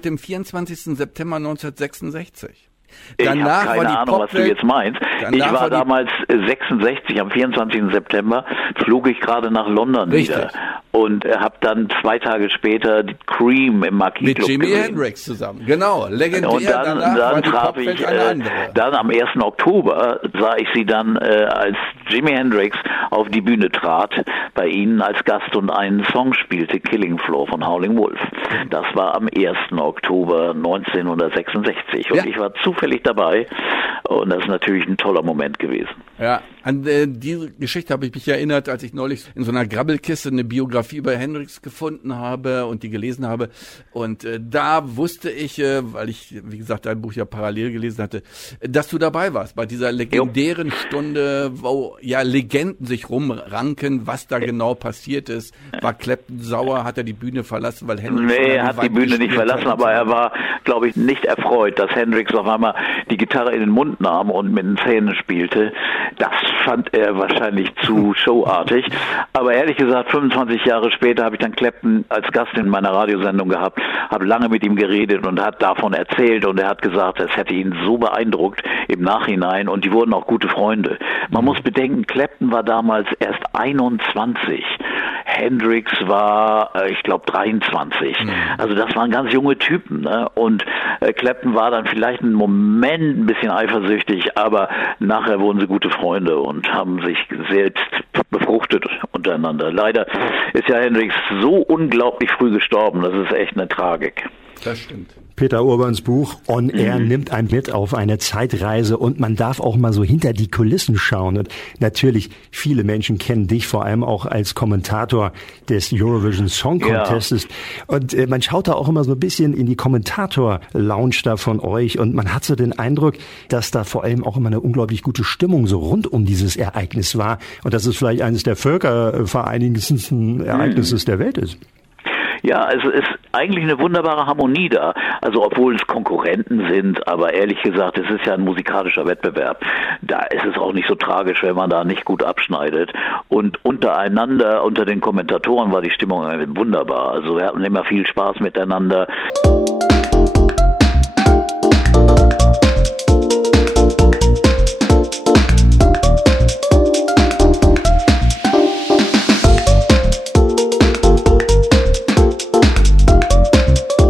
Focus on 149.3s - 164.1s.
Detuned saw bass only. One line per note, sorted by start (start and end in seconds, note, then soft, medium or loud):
150.12 150.24 F1 medium
150.35 150.47 F1 loud
150.58 150.70 F1 medium
150.94 151.02 C2 loud
151.85 152.15 A#1 medium
152.17 152.29 A#1 loud
152.40 152.51 A#1 medium
152.76 152.84 F1 loud
153.76 153.88 A#1 medium
153.99 154.11 A#1 loud
154.21 154.33 A#1 medium
154.58 154.66 F1 loud
155.49 155.78 A#1 loud
155.81 155.92 D#1 loud
156.03 156.15 D#1 medium
156.40 156.47 A#1 loud
157.40 157.51 D#1 medium
157.62 157.74 D#1 loud
157.85 157.97 D#1 medium
158.22 158.29 A#1 loud
159.44 159.56 G1 loud
159.67 159.79 G1 medium
160.04 160.11 D1 loud
161.03 161.15 G1 medium
161.26 161.38 G1 loud
161.49 161.61 G1 medium
161.85 161.93 D1 loud
162.76 163.06 G1 loud
163.08 163.20 F1 loud
163.31 163.42 F1 medium
163.67 163.75 C2 loud